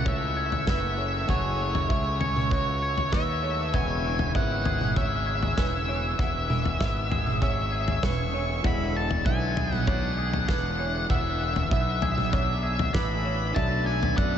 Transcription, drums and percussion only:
0.06 kick, floor tom
0.52 floor tom
0.67 kick, snare
1.29 kick, floor tom
1.75 floor tom
1.90 kick
2.21 floor tom
2.36 mid tom
2.51 kick, floor tom
2.98 floor tom
3.13 kick, snare
3.74 kick, floor tom
4.19 floor tom
4.35 kick
4.65 floor tom
4.81 mid tom
4.96 kick, floor tom
5.43 floor tom
5.57 kick, snare
6.19 kick, floor tom
6.50 mid tom
6.65 floor tom
6.81 kick, snare
7.12 floor tom
7.27 mid tom
7.42 kick, floor tom
7.88 floor tom
8.03 kick, snare, mid tom
8.64 kick, floor tom
9.11 floor tom
9.26 kick
9.57 floor tom
9.72 mid tom
9.87 kick, floor tom
10.33 floor tom
10.49 kick, snare
11.10 kick, floor tom
11.56 floor tom
11.71 kick
12.02 floor tom
12.18 mid tom
12.33 kick, floor tom
12.79 floor tom
12.95 kick, snare
13.56 kick, floor tom
14.03 floor tom
14.18 kick

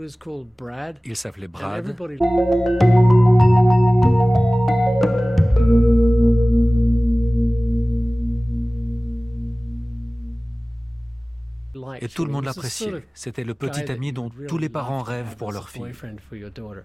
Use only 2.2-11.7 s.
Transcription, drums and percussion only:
2.52 kendang slap
2.81 kendang high
3.11 kendang slap
3.41 kendang low
3.72 kendang slap
4.03 kendang low
4.35 kendang low
4.68 kendang high
5.03 kendang high
5.38 kendang low

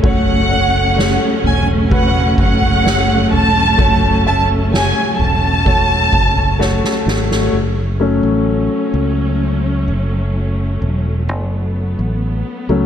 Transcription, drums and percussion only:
0.04 kick, floor tom
0.99 snare
1.44 floor tom
1.91 kick
2.38 kick
2.62 floor tom
2.87 snare
3.33 floor tom
3.79 kick, floor tom
4.74 snare
5.19 floor tom
5.66 kick
6.13 kick
6.36 floor tom
6.61 snare
6.84 snare
7.08 snare
7.31 snare

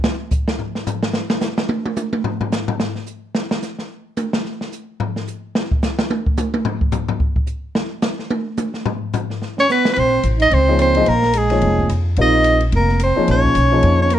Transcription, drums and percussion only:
0.04 snare
0.31 kick, hi-hat pedal
0.48 snare
0.59 floor tom
0.75 snare
0.86 floor tom, hi-hat pedal
1.03 snare
1.13 snare
1.30 snare
1.41 snare, hi-hat pedal
1.58 snare
1.69 high tom
1.86 high tom
1.96 hi-hat pedal, high tom
2.13 high tom
2.24 floor tom
2.41 floor tom
2.52 snare, hi-hat pedal
2.68 floor tom
2.80 snare
2.95 snare
3.06 hi-hat pedal
3.35 snare
3.51 snare
3.62 snare, hi-hat pedal
3.79 snare
4.17 hi-hat pedal, high tom
4.33 snare
4.45 snare
4.61 snare
4.72 hi-hat pedal
5.00 floor tom
5.16 snare
5.27 hi-hat pedal
5.55 snare
5.71 kick
5.82 snare, hi-hat pedal
5.99 snare
6.10 high tom
6.26 kick
6.37 hi-hat pedal, high tom
6.54 high tom
6.65 floor tom
6.81 kick
6.92 floor tom, hi-hat pedal
7.08 floor tom
7.20 kick
7.36 kick
7.47 hi-hat pedal
7.75 snare
8.02 snare, hi-hat pedal
8.19 snare
8.30 high tom
8.57 hi-hat pedal, high tom
8.74 snare
8.86 floor tom
9.13 floor tom, hi-hat pedal
9.30 snare
9.42 snare
9.58 snare
9.69 snare, hi-hat pedal
9.85 snare
9.96 ride
10.23 hi-hat pedal, ride
10.40 ride
10.51 ride
10.79 cross-stick, hi-hat pedal, ride
10.95 ride
11.06 ride
11.23 snare
11.33 hi-hat pedal, ride
11.50 snare, ride
11.62 ride
11.78 kick
11.89 cross-stick, hi-hat pedal, ride
12.16 ride
12.44 hi-hat pedal, ride
12.60 ride
12.72 ride
12.89 snare
12.99 cross-stick, hi-hat pedal, ride
13.28 snare, ride
13.44 kick
13.55 hi-hat pedal, ride
13.83 ride
14.10 cross-stick, hi-hat pedal, ride

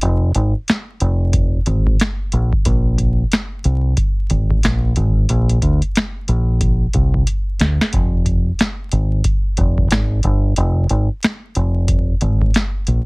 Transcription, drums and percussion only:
0.01 closed hi-hat
0.35 closed hi-hat
0.68 snare, closed hi-hat
1.00 closed hi-hat
1.33 kick, closed hi-hat
1.66 kick, closed hi-hat
1.87 kick
2.00 snare, closed hi-hat
2.32 closed hi-hat
2.53 kick
2.65 kick, closed hi-hat
2.98 kick, closed hi-hat
3.32 snare, closed hi-hat
3.64 closed hi-hat
3.97 kick, closed hi-hat
4.30 kick, closed hi-hat
4.50 kick
4.63 snare, closed hi-hat
4.96 kick, closed hi-hat
5.29 closed hi-hat
5.49 closed hi-hat
5.62 kick, closed hi-hat
5.82 closed hi-hat
5.96 snare, closed hi-hat
6.28 closed hi-hat
6.61 kick, closed hi-hat
6.93 kick, closed hi-hat
7.14 kick
7.27 closed hi-hat
7.60 snare, closed hi-hat
7.81 snare
7.93 kick, closed hi-hat
8.26 kick, closed hi-hat
8.59 snare, closed hi-hat
8.92 closed hi-hat
9.24 kick, closed hi-hat
9.57 kick, closed hi-hat
9.78 kick
9.91 snare, closed hi-hat
10.23 kick, closed hi-hat
10.56 closed hi-hat
10.89 closed hi-hat
11.23 snare, closed hi-hat
11.55 closed hi-hat
11.88 kick, closed hi-hat
12.21 kick, closed hi-hat
12.42 kick
12.54 snare, closed hi-hat
12.87 closed hi-hat

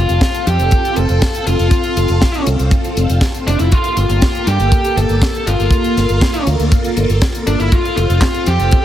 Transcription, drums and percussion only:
0.09 closed hi-hat
0.21 kick, snare, closed hi-hat
0.34 closed hi-hat
0.47 closed hi-hat
0.59 closed hi-hat
0.71 kick, closed hi-hat
0.85 closed hi-hat
0.96 closed hi-hat
1.09 closed hi-hat
1.22 kick, snare, closed hi-hat
1.35 closed hi-hat
1.47 closed hi-hat
1.59 closed hi-hat
1.71 kick, closed hi-hat
1.84 closed hi-hat
1.97 closed hi-hat
2.08 closed hi-hat
2.22 kick, snare, closed hi-hat
2.34 closed hi-hat
2.47 closed hi-hat
2.59 closed hi-hat
2.71 kick, closed hi-hat
2.85 closed hi-hat
2.97 closed hi-hat
3.10 closed hi-hat
3.21 kick, snare, closed hi-hat
3.34 closed hi-hat
3.48 closed hi-hat
3.59 closed hi-hat
3.72 kick, closed hi-hat
3.84 closed hi-hat
3.97 closed hi-hat
4.09 closed hi-hat
4.22 kick, snare, closed hi-hat
4.35 closed hi-hat
4.47 closed hi-hat
4.60 closed hi-hat
4.72 kick, closed hi-hat
4.84 closed hi-hat
4.97 closed hi-hat
5.09 closed hi-hat
5.22 kick, snare, closed hi-hat
5.35 closed hi-hat
5.47 closed hi-hat
5.60 closed hi-hat
5.71 kick, closed hi-hat
5.84 closed hi-hat
5.97 snare, closed hi-hat
6.09 closed hi-hat
6.21 kick, snare, closed hi-hat
6.34 closed hi-hat
6.47 closed hi-hat
6.60 closed hi-hat
6.72 kick, closed hi-hat
6.84 closed hi-hat
6.97 closed hi-hat
7.10 closed hi-hat
7.22 kick, snare, closed hi-hat
7.35 closed hi-hat
7.47 closed hi-hat
7.60 closed hi-hat
7.72 kick, closed hi-hat
7.85 closed hi-hat
7.97 closed hi-hat
8.10 closed hi-hat
8.21 kick, snare, clap, closed hi-hat
8.34 closed hi-hat
8.46 closed hi-hat
8.60 closed hi-hat
8.71 kick, closed hi-hat

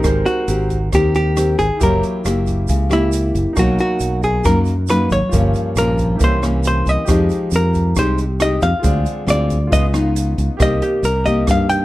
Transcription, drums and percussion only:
0.04 kick, cross-stick, closed hi-hat, shaker
0.26 closed hi-hat, shaker
0.48 closed hi-hat, shaker
0.70 kick, closed hi-hat, shaker
0.93 kick, cross-stick, closed hi-hat, shaker
1.15 closed hi-hat, shaker
1.37 cross-stick, closed hi-hat, shaker
1.59 kick, closed hi-hat, shaker
1.81 kick, closed hi-hat, shaker
2.03 closed hi-hat, shaker
2.25 cross-stick, closed hi-hat, shaker
2.47 kick, closed hi-hat, shaker
2.68 kick, closed hi-hat, shaker
2.91 cross-stick, closed hi-hat, shaker
3.12 closed hi-hat, shaker
3.35 kick, closed hi-hat, shaker
3.56 kick, cross-stick, closed hi-hat, shaker
3.79 closed hi-hat, shaker
4.00 closed hi-hat, shaker
4.23 kick, closed hi-hat, shaker
4.44 kick, cross-stick, closed hi-hat, shaker
4.65 closed hi-hat, shaker
4.87 cross-stick, closed hi-hat, shaker
5.10 kick, closed hi-hat, shaker
5.32 kick, closed hi-hat, shaker
5.54 closed hi-hat, shaker
5.76 cross-stick, closed hi-hat, shaker
5.98 kick, closed hi-hat, shaker
6.20 kick, closed hi-hat, shaker
6.43 cross-stick, closed hi-hat, shaker
6.64 closed hi-hat, shaker
6.86 kick, closed hi-hat, shaker
7.07 kick, cross-stick, closed hi-hat, shaker
7.29 closed hi-hat, shaker
7.51 closed hi-hat, shaker
7.74 kick, closed hi-hat, shaker
7.96 kick, cross-stick, closed hi-hat, shaker
8.18 closed hi-hat, shaker
8.40 cross-stick, closed hi-hat, shaker
8.61 kick, closed hi-hat, shaker
8.84 kick, closed hi-hat, shaker
9.06 closed hi-hat, shaker
9.28 cross-stick, closed hi-hat, shaker
9.50 kick, closed hi-hat, shaker
9.72 kick, closed hi-hat, shaker
9.94 cross-stick, closed hi-hat, shaker
10.16 closed hi-hat, shaker
10.38 kick, closed hi-hat, shaker
10.60 kick, cross-stick, closed hi-hat, shaker
10.82 closed hi-hat, shaker
11.04 closed hi-hat, shaker
11.26 kick, closed hi-hat, shaker
11.47 kick, cross-stick, closed hi-hat, shaker
11.70 closed hi-hat, shaker

